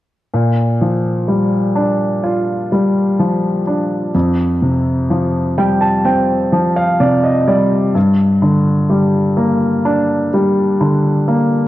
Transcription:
0.34 4.11 A#2 soft
0.81 2.68 F3 soft
1.28 2.71 G3 soft
1.75 3.62 D4 soft
2.24 4.10 F4 soft
2.72 4.11 G3 soft
3.19 4.12 F3 soft
3.67 4.13 D4 soft
4.14 7.91 F2 soft
4.62 6.49 C3 soft
5.10 6.51 F3 soft
5.58 7.44 G3 soft
5.58 5.80 G5 soft
5.81 6.03 A5 soft
6.05 7.91 C4 soft
6.05 6.72 G5 soft
6.52 7.91 F3 soft
6.76 6.99 F5 soft
7.00 7.92 C3 soft
7.00 7.22 D5 soft
7.24 7.46 D#5 soft
7.47 7.94 G3 soft
7.47 7.92 D5 soft
7.95 11.67 G2 soft
8.42 10.29 D3 soft
8.90 10.32 G3 soft
9.37 11.24 A#3 soft
9.85 11.67 D4 soft
10.34 11.67 G3 soft
10.80 11.67 D3 soft
11.28 11.67 A#3 soft

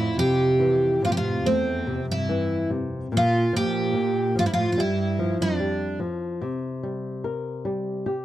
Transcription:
0.00 3.09 F2 medium
0.00 0.14 A2 medium
0.00 0.19 E4 medium
0.18 0.59 C3 soft
0.18 0.99 C3 medium
0.18 1.04 G4 medium
0.59 1.01 E3 soft
1.02 1.09 A2 medium
1.02 1.44 C3 soft
1.02 1.11 F4 medium
1.10 1.16 A#2 medium
1.10 1.17 G4 medium
1.16 1.43 A2 medium
1.16 1.46 F4 medium
1.46 2.05 E2 medium
1.46 1.86 A3 medium
1.46 2.05 C4 medium
1.87 2.28 C3 soft
2.09 2.68 G2 medium
2.09 2.69 E4 medium
2.29 2.70 E3 medium
2.70 3.11 C3 soft
3.12 3.93 A#2 medium
3.12 3.52 A#2 medium
3.17 3.54 F4 medium
3.53 4.34 A#2 medium
3.53 3.94 F3 soft
3.53 4.34 G4 medium
3.94 4.35 A#2 medium
4.35 4.44 A2 medium
4.35 4.76 F3 soft
4.35 4.45 F4 medium
4.45 4.51 G2 medium
4.45 4.52 E4 medium
4.54 4.73 A2 medium
4.54 4.71 F4 medium
4.72 4.79 A2 soft
4.72 4.79 F4 medium
4.78 5.37 G2 medium
4.78 5.18 G3 medium
4.78 5.37 E4 medium
5.19 5.59 F3 medium
5.41 5.98 F2 medium
5.41 5.98 D4 medium
5.60 6.00 G3 soft
6.00 6.40 F3 soft
6.42 8.24 C3 medium
6.83 7.23 G3 soft
7.24 7.65 A#4 soft
7.65 8.06 G3 soft
8.06 8.24 G4 medium

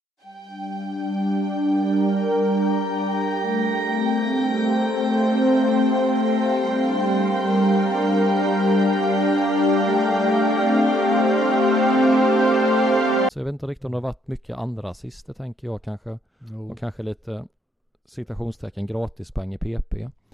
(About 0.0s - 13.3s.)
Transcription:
0.23 3.42 G3 medium
0.23 13.29 G5 medium
0.44 4.38 D4 medium
0.59 13.29 F5 medium
0.97 13.29 G4 medium
1.68 3.43 A#4 medium
3.42 6.62 A3 medium
3.83 7.75 C4 medium
4.26 7.90 C5 medium
6.60 9.81 G3 medium
6.78 11.11 D4 medium
7.01 9.83 A#4 medium
9.83 13.02 A3 medium
10.45 13.29 C4 medium
11.07 13.29 C5 medium
13.03 13.29 G3 medium

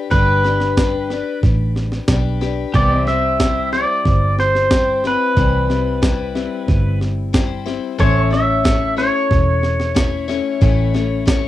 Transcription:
0.00 0.10 D4 soft
0.00 0.10 G4 medium
0.00 2.69 G4 medium
0.00 0.11 B4 medium
0.00 2.70 B4 medium
0.00 2.71 D5 medium
0.11 1.21 G1 medium
0.11 0.44 G3 medium
0.11 0.44 D4 medium
0.11 0.44 G4 medium
0.11 1.39 B4 medium
0.11 0.43 B4 medium
0.11 kick loud
0.11 snare soft
0.44 0.77 D4 soft
0.44 0.78 G4 soft
0.44 0.77 B4 soft
0.44 snare soft
0.60 snare soft
0.77 1.10 G3 medium
0.77 1.10 D4 medium
0.77 1.11 G4 medium
0.77 1.10 B4 medium
0.77 kick medium
0.77 snare medium
0.77 hi-hat pedal medium
1.10 2.08 D4 soft
1.10 2.10 G4 medium
1.10 2.09 B4 medium
1.10 snare soft
1.43 1.99 A1 medium
1.43 kick loud
1.43 snare soft
1.76 snare soft
1.92 snare soft
2.08 2.64 B1 medium
2.08 2.41 G3 medium
2.08 2.42 D4 medium
2.08 2.41 G4 medium
2.08 2.40 B4 medium
2.08 kick medium
2.08 snare loud
2.08 hi-hat pedal medium
2.41 2.74 D4 soft
2.41 2.74 G4 medium
2.41 2.74 B4 medium
2.41 snare soft
2.74 3.84 C2 medium
2.74 3.07 C3 medium
2.74 3.07 E3 medium
2.74 3.07 G3 medium
2.74 2.96 B3 medium
2.74 3.07 C4 medium
2.74 3.07 E4 medium
2.74 7.95 G4 medium
2.74 3.06 C5 medium
2.74 3.07 D5 medium
2.74 3.01 D5 medium
2.74 kick loud
2.74 snare soft
2.96 7.96 C4 medium
3.01 7.96 E5 medium
3.07 3.39 G3 soft
3.07 3.39 C4 soft
3.07 3.40 E4 soft
3.07 3.40 C5 soft
3.07 3.69 E5 medium
3.07 snare soft
3.40 3.73 G3 medium
3.40 3.73 C4 medium
3.40 3.72 E4 medium
3.40 3.71 C5 medium
3.40 kick medium
3.40 snare loud
3.40 hi-hat pedal medium
3.73 4.69 G3 soft
3.73 4.70 C4 soft
3.73 4.71 E4 soft
3.73 4.71 C5 soft
3.73 4.40 D5 medium
3.73 snare soft
4.06 5.15 G1 medium
4.06 kick loud
4.06 snare soft
4.39 5.06 C5 medium
4.39 snare soft
4.55 snare soft
4.70 5.04 G3 medium
4.70 5.04 C4 medium
4.70 5.03 E4 medium
4.70 5.05 C5 medium
4.70 kick medium
4.70 snare loud
4.70 hi-hat pedal medium
5.04 5.36 G3 soft
5.04 5.36 C4 soft
5.04 5.36 E4 soft
5.04 6.98 B4 medium
5.04 snare soft
5.36 6.46 C2 medium
5.36 5.69 C3 medium
5.36 5.70 E3 medium
5.36 5.70 G3 medium
5.36 5.69 C4 medium
5.36 5.69 E4 medium
5.36 kick loud
5.36 snare soft
5.70 6.01 G3 soft
5.70 6.02 C4 soft
5.70 6.02 E4 soft
5.70 snare soft
6.02 6.35 G3 medium
6.02 6.34 C4 medium
6.02 6.34 E4 medium
6.02 kick medium
6.02 snare medium
6.02 hi-hat pedal medium
6.35 7.32 G3 soft
6.35 7.32 C4 soft
6.35 7.34 E4 medium
6.35 snare soft
6.68 7.78 G1 medium
6.68 kick loud
6.68 snare soft
7.01 snare soft
7.33 7.66 G3 medium
7.33 7.66 C4 medium
7.33 7.65 E4 medium
7.33 7.64 C5 medium
7.33 kick medium
7.33 snare loud
7.33 hi-hat pedal medium
7.66 7.98 G3 soft
7.66 7.99 C4 medium
7.66 7.98 E4 medium
7.66 7.99 C5 medium
7.66 snare soft
7.98 9.09 A1 medium
7.98 8.32 A2 medium
7.98 8.32 E3 medium
7.98 8.31 A3 medium
7.98 8.31 C#4 medium
7.98 8.30 E4 medium
7.98 11.48 A4 medium
7.98 8.21 C5 medium
7.98 8.29 C#5 medium
7.98 8.32 C#5 medium
7.98 11.48 E5 medium
7.98 kick loud
7.98 snare soft
8.21 11.48 C#5 medium
8.30 8.63 A3 soft
8.30 8.63 C#4 soft
8.30 8.64 E4 soft
8.30 8.64 C#5 soft
8.30 8.94 E5 medium
8.30 snare soft
8.64 8.97 A3 medium
8.64 8.97 C#4 medium
8.64 8.96 E4 medium
8.64 8.95 C#5 medium
8.64 kick medium
8.64 snare loud
8.64 hi-hat pedal medium
8.97 9.94 A3 soft
8.97 9.94 C#4 soft
8.97 9.95 E4 soft
8.97 9.95 C#5 soft
8.97 11.48 C#5 medium
8.97 snare soft
9.31 10.40 E1 medium
9.31 kick loud
9.31 snare soft
9.63 snare soft
9.80 snare soft
9.95 10.28 A3 medium
9.95 10.28 C#4 medium
9.95 10.28 E4 medium
9.95 10.27 C#5 medium
9.95 kick medium
9.95 snare loud
9.95 hi-hat pedal medium
10.28 10.60 A3 soft
10.28 10.60 C#4 soft
10.28 10.61 E4 medium
10.28 10.61 C#5 medium
10.28 snare soft
10.61 11.48 A1 medium
10.61 10.94 A2 medium
10.61 10.94 E3 medium
10.61 10.94 A3 medium
10.61 10.94 C#4 medium
10.61 10.94 E4 medium
10.61 10.93 C#5 medium
10.61 kick loud
10.61 snare soft
10.94 11.24 A3 soft
10.94 11.25 C#4 soft
10.94 11.26 E4 medium
10.94 11.27 C#5 medium
10.94 snare soft
11.26 11.48 A3 medium
11.26 11.48 C#4 medium
11.26 11.48 E4 medium
11.26 11.48 C#5 medium
11.26 kick medium
11.26 snare loud
11.26 hi-hat pedal medium

